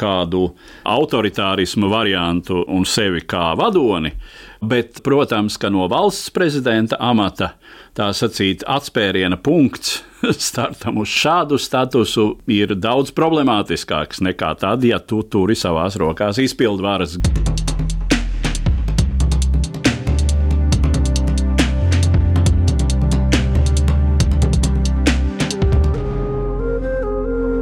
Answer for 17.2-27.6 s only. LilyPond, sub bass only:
\new Staff \with { instrumentName = "Sub bass" } { \clef bass \time 4/4 \key f \dorian \tempo 4 = 138 aes,,8 f,,4. f,,8 ees,,4 aes,,8 | c,4. r4 d,4.~ | d,8 c,2 f,4.~ | f,8 c,2 d,4.~ |
d,8 c,4. c,8 r4 d,8 | f,,1 | }